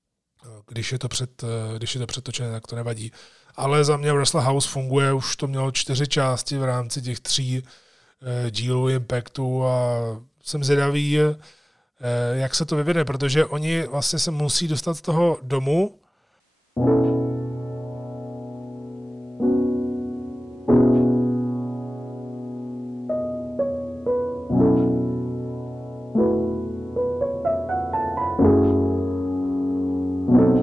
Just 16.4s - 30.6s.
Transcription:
16.77 20.66 B2 soft
16.77 19.38 B3 soft
16.81 19.40 C#4 soft
16.81 20.67 E4 soft
16.87 20.72 A4 soft
19.40 20.67 B3 soft
19.40 20.66 C#4 soft
19.40 20.68 F#4 soft
20.68 24.48 B2 soft
20.68 24.54 B3 soft
20.68 24.53 C#4 soft
20.68 24.54 E4 soft
20.68 24.54 F#4 soft
20.68 24.54 G#4 soft
23.09 23.78 D#5 soft
23.59 24.35 C#5 soft
24.06 24.75 B4 soft
24.50 28.38 B2 soft
24.50 28.39 F#3 soft
24.54 28.40 C#4 soft
24.54 26.15 E4 soft
24.60 28.43 A4 soft
26.15 28.40 A3 soft
26.15 28.41 E4 soft
26.15 28.41 F#4 soft
26.15 26.95 B4 soft
26.96 27.26 B4 soft
27.21 27.54 C#5 soft
27.45 27.89 E5 soft
27.69 28.09 F#5 soft
27.93 28.23 A5 soft
28.17 28.50 B5 soft
28.39 30.33 F#2 soft
28.39 30.29 F#3 soft
28.39 30.34 A3 soft
28.43 30.35 E4 soft
28.43 30.36 G#4 soft
30.28 30.62 B2 soft
30.28 30.62 F#3 soft
30.33 30.62 C4 soft
30.33 30.62 D#4 soft
30.38 30.62 A4 soft

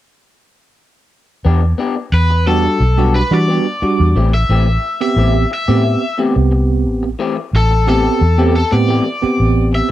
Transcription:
1.45 1.72 E2 medium
1.45 1.62 B3 medium
1.45 1.62 D4 medium
1.45 1.61 G4 medium
1.62 muted clean electric guitar stroke soft
1.78 1.96 B3 medium
1.78 1.96 D4 medium
1.78 1.95 G4 medium
1.96 muted clean electric guitar stroke soft
2.12 2.67 E2 medium
2.12 2.46 B4 medium
2.30 muted clean electric guitar stroke soft
2.46 2.80 G3 medium
2.46 2.64 B3 soft
2.46 2.80 D4 medium
2.46 2.64 D4 medium
2.46 2.81 F#4 medium
2.46 2.63 G4 medium
2.46 3.13 A4 medium
2.64 muted clean electric guitar stroke soft
2.80 3.21 B1 medium
2.80 muted clean electric guitar stroke soft
2.97 3.20 G3 medium
2.97 3.14 B3 soft
2.97 3.20 D4 medium
2.97 3.14 D4 soft
2.97 3.20 F#4 medium
2.97 3.14 G4 medium
3.15 3.32 B4 medium
3.15 muted clean electric guitar stroke soft
3.31 3.58 E3 medium
3.31 3.65 G3 medium
3.31 3.65 D4 medium
3.31 3.65 F#4 medium
3.31 4.31 D5 medium
3.48 3.65 B3 soft
3.48 3.66 D4 medium
3.48 3.65 G4 medium
3.66 muted clean electric guitar stroke soft
3.82 4.16 G3 medium
3.82 4.16 D4 medium
3.82 4.16 F#4 medium
3.82 muted clean electric guitar stroke soft
3.82 muted fingered electric bass stroke soft
4.00 4.13 E2 medium
4.15 4.43 A1 medium
4.15 4.33 E3 medium
4.15 4.33 A3 medium
4.15 4.33 C4 medium
4.15 4.32 G4 medium
4.34 4.99 E5 medium
4.34 muted clean electric guitar stroke soft
4.49 4.77 A1 medium
4.49 4.67 E3 medium
4.49 4.67 A3 medium
4.49 4.67 C4 medium
4.49 4.66 G4 medium
4.67 muted clean electric guitar stroke soft
5.01 5.45 B3 medium
5.01 5.45 C4 medium
5.01 5.45 G4 medium
5.01 5.50 E5 medium
5.01 muted clean electric guitar stroke soft
5.16 5.44 A1 medium
5.16 5.34 E3 soft
5.16 5.34 A3 soft
5.16 5.34 C4 medium
5.16 5.33 G4 medium
5.34 muted clean electric guitar stroke soft
5.51 6.18 E5 medium
5.51 muted clean electric guitar stroke soft
5.68 5.95 A2 medium
5.68 5.83 E3 soft
5.68 5.84 A3 medium
5.68 6.02 B3 medium
5.68 5.84 C4 medium
5.68 6.02 C4 medium
5.68 5.84 G4 medium
5.68 6.02 G4 medium
5.84 muted clean electric guitar stroke soft
6.18 6.35 E3 medium
6.18 6.35 A3 medium
6.18 7.08 B3 medium
6.18 7.08 C4 medium
6.18 6.34 C4 medium
6.18 7.09 G4 medium
6.18 6.34 G4 medium
6.35 6.86 C2 medium
6.35 muted clean electric guitar stroke medium
6.51 muted clean electric guitar stroke soft
6.86 7.13 A1 medium
7.03 muted clean electric guitar stroke soft
7.19 7.37 E3 medium
7.19 7.37 A3 medium
7.19 7.37 C4 medium
7.19 7.36 G4 medium
7.37 muted clean electric guitar stroke soft
7.53 8.08 A1 medium
7.53 7.88 A4 medium
7.71 muted clean electric guitar stroke soft
7.87 8.05 E3 medium
7.87 8.04 A3 soft
7.87 8.21 B3 medium
7.87 8.21 C4 medium
7.87 8.04 C4 medium
7.87 8.21 G4 medium
7.87 8.03 G4 medium
7.87 8.54 A4 medium
8.04 muted clean electric guitar stroke soft
8.21 8.62 E2 medium
8.21 muted clean electric guitar stroke soft
8.38 8.54 E3 soft
8.38 8.54 A3 medium
8.38 8.60 B3 medium
8.38 8.61 C4 medium
8.38 8.54 C4 medium
8.38 8.55 G4 medium
8.38 8.61 G4 medium
8.55 8.72 A4 medium
8.55 muted clean electric guitar stroke soft
8.72 9.00 A2 medium
8.72 9.06 B3 medium
8.72 9.06 C4 medium
8.72 9.06 G4 medium
8.72 9.71 D5 medium
8.88 9.06 E3 medium
8.88 9.05 A3 medium
8.88 9.05 C4 medium
8.88 9.04 G4 medium
9.05 muted clean electric guitar stroke soft
9.22 9.91 B3 medium
9.22 9.91 C4 medium
9.22 9.91 G4 medium
9.22 muted clean electric guitar stroke soft
9.22 muted fingered electric bass stroke soft
9.40 9.80 A1 medium
9.73 9.91 E5 medium
9.73 muted clean electric guitar stroke soft

